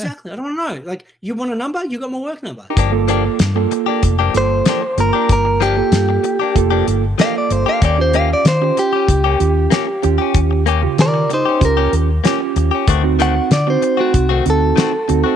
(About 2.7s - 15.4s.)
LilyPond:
<<
  \new Staff \with { instrumentName = "Clean electric guitar" } { \time 4/4 \key g \minor \tempo 4 = 95 r2 r8 c''4 bes'8 | bes'8 g'2 r8 f''16 d''16 c''16 f''16 | d''16 c''16 f''16 d''16 c''8 g'2~ g'8~ | g'8 r8 <bes' d''>8 <ees' c''>8 bes'8 r4. |
r8 fis''8 d''16 c''8 fis'8. a'4. | }
  \new Staff \with { instrumentName = "Reed electric piano" } { \time 4/4 \key g \minor r16 <bes f' a'>8. r16 <bes f' a'>4 r16 <bes f' a'>8. r16 <bes f' bes'>8~ | <bes f' bes'>8 r16 <bes f' a'>4 r16 <bes f' a'>8. r16 <bes f' a'>4 | r16 <des' f' g'>8. r16 <des' f' g'>4 r16 <des' f' g'>8. r16 <des' f' g'>8~ | <des' f' g'>8 r16 <des f' g'>4 r16 <des' f' g'>8. r16 <des' f' g'>4 |
r16 <c' ees' fis'>8. r16 <c' ees' fis'>4 r16 <c' ees' fis'>8. r16 <c' ees' fis'>8 | }
  \new Staff \with { instrumentName = "Clean electric guitar" } { \time 4/4 \key g \minor <f bes d' g'>16 r16 <f bes d' g'>16 r4 <bes d' g'>16 r16 <f bes d' g'>16 r8 <f bes d' g'>16 r8 <bes d' g'>16 | r8 <f bes d' g'>16 r4 <bes d' g'>16 r16 <f bes d' g'>16 r8 <f bes d' g'>16 r8 <bes d' g'>16 | <bes des' g'>16 r16 <bes des' g'>16 r4 <des' g'>16 r16 <bes des' g'>16 r8 <bes des' g'>16 r8 <des' g'>16 | r8 <bes des' g'>16 r4 <des' g'>16 r16 <bes des' g'>16 r8 <bes des' g'>16 r8 <des' g'>16 |
<ees a c' fis'>16 r16 <ees a c' fis'>16 r4 <a c' fis'>16 r16 <ees a c' fis'>16 r8 <ees a c' fis'>16 r8 <a c' fis'>16 | }
  \new Staff \with { instrumentName = "Fingered electric bass" } { \clef bass \time 4/4 \key g \minor g,,4 g,8 r8 f,,8 g,,8 r8 g,,16 r16 | g,,4 g,8 r8 f,,8 g,,8 r8 g,,16 r16 | ees,4 ees8 r8 des,8 ees,8 r8 ees,16 r16 | ees,4 ees8 r8 des,8 ees,8 r8 ees,16 r16 |
d,4 d8 r8 c,8 d,8 r8 d,16 r16 | }
  \new DrumStaff \with { instrumentName = "Drums" } \drummode { \time 4/4 <hh bd>8 hh8 <hh sn>8 hh8 <hh bd>8 hh8 <hh sn>8 hh8 | <hh bd>8 hh8 <hh sn>8 hh8 <hh bd>8 hh8 <hh sn>8 hh8 | <hh bd>8 hh8 <hh sn>8 hh8 <hh bd>8 hh8 <hh sn>8 hh8 | <hh bd>8 hh8 <hh sn>8 hh8 <hh bd>8 hh8 <hh sn>8 hh8 |
<hh bd>8 hh8 <hh sn>8 hh8 <hh bd>8 hh8 <hh sn>8 hh8 | }
>>